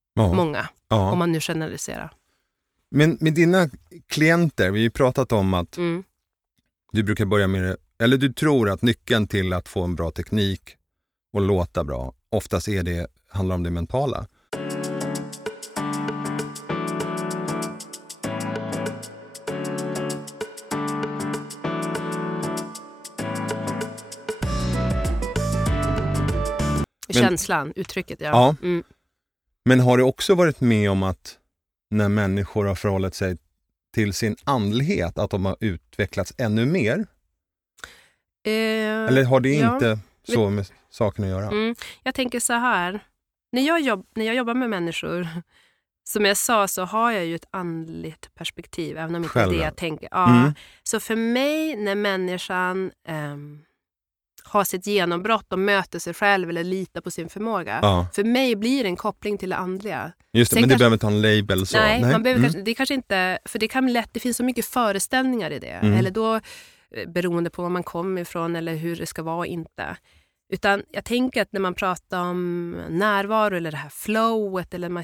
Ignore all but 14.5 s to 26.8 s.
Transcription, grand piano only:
X:1
M:4/4
L:1/16
Q:"Swing 16ths" 1/4=97
K:D
V:1 name="Grand piano" clef=bass
[D,F,A,C]3 [D,F,A,C] z4 [D,G,A,D]3 [D,G,A,D] z2 [E,F,A,D]2 | [E,F,A,D]3 [E,F,A,D] z4 [A,,E,G,B,C]3 [A,,E,G,B,C] z4 | [D,F,A,C]3 [D,F,A,C] z4 [D,G,A,D]3 [D,G,A,D] z2 [E,F,A,D]2 | [E,F,A,D]3 [E,F,A,D] z4 [A,,E,G,B,C]3 [A,,E,G,B,C] z4 |
[D,F,A,C]3 [D,F,A,C] z4 [D,G,A,D]3 [D,G,A,D] z2 [E,F,A,D]2 |]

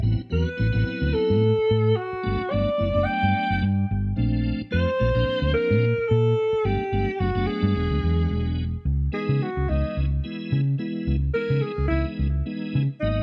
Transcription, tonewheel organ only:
X:1
M:4/4
L:1/16
Q:"Swing 16ths" 1/4=109
K:Ador
V:1 name="Tonewheel organ"
[F,B,CE] z [F,B,CF] z [F,B,CE] [F,B,CE]4- [F,B,CE] z6 | [F,A,B,D] z [F,A,B,D] z [F,A,B,E] [F,A,B,D]4- [F,A,B,D] z4 [=F,A,CD]2- | [=F,A,CD] z [F,A,C=F] z [F,A,CF] [F,_B,CD]4- [F,B,CD] z6 | [F,A,B,D] z [F,A,B,D] z [F,A,B,D] [F,A,B,D]3 [F,^G,B,D]6 z2 |
[K:C#dor] z2 [E,G,B,D]3 z [E,G,B,D]3 z [E,G,B,E]3 z [E,G,B,E]2- | [E,G,B,E] z [E,G,B,D]3 z [E,G,B,D]3 z [E,G,B,D]3 z [F,A,B,D]2 |]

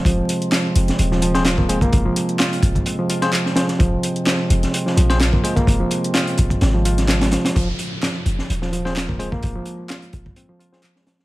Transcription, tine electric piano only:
X:1
M:4/4
L:1/16
Q:"Swing 16ths" 1/4=128
K:Cphr
V:1 name="Tine electric piano"
z8 z3 [CFAc] z2 [CFAc] z | z8 z3 [CFAc] z2 [CFAc] z | z8 z3 [CFAc] z2 [CFAc] z | z16 |
z8 z3 [CFAc] z2 [CFAc] z | z8 z3 [CFAc] z4 |]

